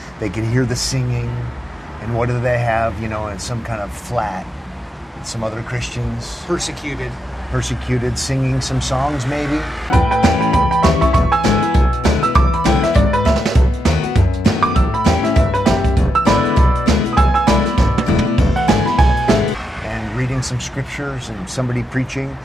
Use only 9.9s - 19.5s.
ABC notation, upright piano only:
X:1
M:4/4
L:1/8
Q:"Swing" 1/4=199
K:Emix
V:1 name="Upright piano"
[B=g] [Bg] [Bg] [gb] [gb] [gb] [ec'] [ec'] | [ec'] [ge']4 z2 e' | d' b =g e d B e2 | z6 z d' |
e' b =g e e B [=Ge]2 | z e' [db]4 z2 | [g^d'e'] [ge'] [=db]6 | z f g b g2 [Ge] z |]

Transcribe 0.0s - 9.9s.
They could hear the singing. And what do they have? You know, in some kind of flat. Some other Christians. Persecuted. Persecuted, singing some songs maybe,